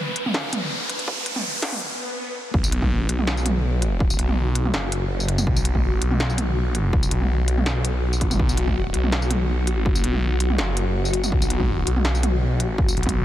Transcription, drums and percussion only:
0.16 closed hi-hat medium
0.26 mid tom medium
0.34 snare loud
0.53 closed hi-hat medium
0.53 mid tom medium
0.90 closed hi-hat medium
0.99 closed hi-hat soft
1.08 kick loud
1.26 closed hi-hat medium
1.36 mid tom medium
1.62 snare medium
1.62 closed hi-hat medium
1.72 mid tom medium
2.54 kick loud
2.64 tambourine medium
2.72 closed hi-hat medium
2.82 kick medium
2.82 mid tom medium
3.09 closed hi-hat medium
3.19 mid tom medium
3.27 snare loud
3.37 tambourine soft
3.46 closed hi-hat medium
3.46 mid tom medium
3.82 closed hi-hat medium
4.00 kick loud
4.10 tambourine medium
4.19 closed hi-hat medium
4.29 mid tom medium
4.55 closed hi-hat medium
4.65 mid tom medium
4.74 snare loud
4.92 closed hi-hat medium
5.20 tambourine soft
5.28 closed hi-hat medium
5.38 mid tom medium
5.38 tambourine medium
5.47 kick loud
5.56 tambourine medium
5.65 closed hi-hat medium
5.75 kick medium
5.75 mid tom medium
6.02 closed hi-hat medium
6.11 mid tom medium
6.20 snare loud
6.30 tambourine soft
6.38 closed hi-hat medium
6.38 mid tom medium
6.75 closed hi-hat medium
6.93 kick loud
7.03 tambourine medium
7.11 closed hi-hat medium
7.21 mid tom medium
7.48 closed hi-hat medium
7.58 mid tom medium
7.66 snare loud
7.85 closed hi-hat medium
8.13 tambourine soft
8.21 kick medium
8.21 closed hi-hat medium
8.31 mid tom medium
8.31 tambourine medium
8.39 kick loud
8.49 tambourine medium
8.57 closed hi-hat medium
8.67 kick medium
8.67 mid tom medium
8.94 closed hi-hat medium
9.04 mid tom medium
9.12 snare loud
9.22 tambourine soft
9.31 closed hi-hat medium
9.31 mid tom medium
9.67 closed hi-hat medium
9.86 kick loud
9.95 tambourine medium
10.04 closed hi-hat medium
10.14 mid tom medium
10.40 closed hi-hat medium
10.50 mid tom medium
10.58 snare loud
10.77 closed hi-hat medium
11.05 tambourine soft
11.13 closed hi-hat medium
11.23 mid tom medium
11.23 tambourine medium
11.32 kick loud
11.42 tambourine medium
11.50 closed hi-hat medium
11.60 kick medium
11.60 mid tom medium
11.87 closed hi-hat medium
11.97 mid tom medium
12.05 snare loud
12.15 tambourine soft
12.23 closed hi-hat medium
12.23 mid tom medium
12.60 closed hi-hat medium
12.78 kick loud
12.88 tambourine medium
12.97 closed hi-hat soft
13.03 kick medium
13.03 closed hi-hat medium
13.03 mid tom medium
13.09 closed hi-hat medium

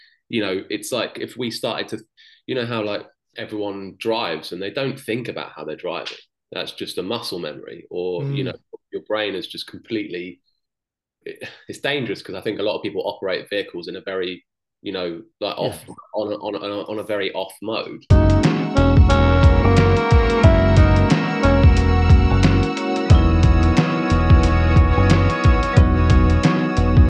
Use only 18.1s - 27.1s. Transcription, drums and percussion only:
18.10 kick medium
18.10 closed hi-hat medium
18.30 closed hi-hat medium
18.43 finger snap medium
18.43 snare loud
18.43 closed hi-hat medium
18.77 closed hi-hat medium
18.97 kick loud
19.10 closed hi-hat loud
19.43 kick loud
19.43 closed hi-hat medium
19.77 finger snap medium
19.77 snare loud
19.77 closed hi-hat medium
19.97 closed hi-hat medium
20.11 kick loud
20.11 closed hi-hat medium
20.30 closed hi-hat medium
20.43 kick loud
20.43 closed hi-hat loud
20.76 kick medium
20.76 closed hi-hat medium
20.96 closed hi-hat medium
21.10 finger snap medium
21.10 snare loud
21.10 closed hi-hat medium
21.43 closed hi-hat medium
21.64 kick loud
21.77 closed hi-hat loud
22.10 kick loud
22.10 closed hi-hat medium
22.43 finger snap medium
22.43 snare loud
22.43 closed hi-hat medium
22.63 closed hi-hat soft
22.77 closed hi-hat medium
22.96 closed hi-hat medium
23.10 kick loud
23.10 closed hi-hat loud
23.43 kick medium
23.43 closed hi-hat medium
23.63 closed hi-hat medium
23.77 finger snap medium
23.77 snare loud
23.77 closed hi-hat medium
24.10 closed hi-hat medium
24.30 kick loud
24.43 closed hi-hat loud
24.76 kick loud
24.76 closed hi-hat medium
25.10 finger snap medium
25.10 snare loud
25.10 closed hi-hat medium
25.30 closed hi-hat soft
25.44 kick loud
25.44 closed hi-hat medium
25.63 closed hi-hat medium
25.77 kick loud
25.77 closed hi-hat medium
26.10 kick medium
26.10 closed hi-hat medium
26.30 closed hi-hat medium
26.43 finger snap medium
26.43 snare loud
26.43 closed hi-hat medium
26.77 closed hi-hat medium
26.97 kick loud

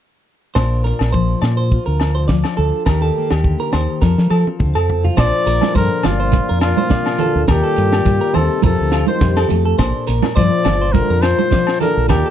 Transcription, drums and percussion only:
0.55 kick medium
0.55 snare medium
0.55 low agogo medium
0.85 snare soft
0.99 snare medium
0.99 low agogo medium
1.14 kick medium
1.42 snare medium
1.42 low agogo medium
1.72 kick medium
2.00 snare medium
2.00 low agogo medium
2.29 kick medium
2.29 snare medium
2.44 snare medium
2.44 low agogo medium
2.86 kick medium
2.86 snare medium
2.86 low agogo medium
3.31 snare medium
3.31 low agogo medium
3.44 kick medium
3.73 snare medium
3.73 low agogo medium
4.02 kick medium
4.02 snare soft
4.18 snare soft
4.30 low agogo medium
4.47 high tom soft
4.60 kick medium
4.60 mid tom medium
4.76 low agogo medium
4.90 floor tom medium
5.05 floor tom medium
5.17 kick medium
5.17 snare medium
5.17 crash medium
5.17 low agogo medium
5.17 shekere medium
5.46 shekere medium
5.61 snare medium
5.61 high conga medium
5.61 low agogo medium
5.75 kick medium
5.75 shekere medium
6.03 snare medium
6.03 low conga medium
6.03 low agogo medium
6.03 shekere medium
6.32 kick medium
6.32 high conga medium
6.32 shekere medium
6.61 snare medium
6.61 low agogo medium
6.61 shekere medium
6.77 high conga medium
6.89 kick medium
6.89 snare medium
6.89 shekere medium
7.06 snare medium
7.06 low agogo medium
7.18 low conga medium
7.18 shekere medium
7.48 kick medium
7.48 snare medium
7.48 low agogo medium
7.48 shekere medium
7.76 shekere medium
7.93 snare medium
7.93 low agogo medium
8.05 kick medium
8.05 shekere medium
8.34 low conga medium
8.34 low agogo medium
8.62 kick medium
8.62 high conga medium
8.62 shekere medium
8.92 snare medium
8.92 low agogo medium
8.92 shekere medium
9.07 high conga medium
9.21 kick medium
9.21 snare medium
9.21 shekere medium
9.37 snare medium
9.37 low agogo medium
9.48 low conga medium
9.48 shekere medium
9.79 kick medium
9.79 snare medium
9.79 low agogo medium
9.79 shekere medium
10.07 snare soft
10.07 shekere medium
10.22 snare medium
10.22 high conga medium
10.22 low agogo medium
10.37 kick medium
10.37 shekere medium
10.64 snare medium
10.64 low conga medium
10.64 low agogo medium
10.64 shekere medium
10.94 kick medium
10.94 high conga medium
10.94 shekere medium
11.22 snare medium
11.22 low agogo medium
11.22 shekere medium
11.39 high conga medium
11.51 kick medium
11.51 snare medium
11.51 shekere medium
11.67 snare medium
11.67 low agogo medium
11.81 low conga medium
11.81 shekere medium
12.08 kick medium
12.08 snare medium
12.08 low conga medium
12.08 low agogo medium
12.08 shekere medium

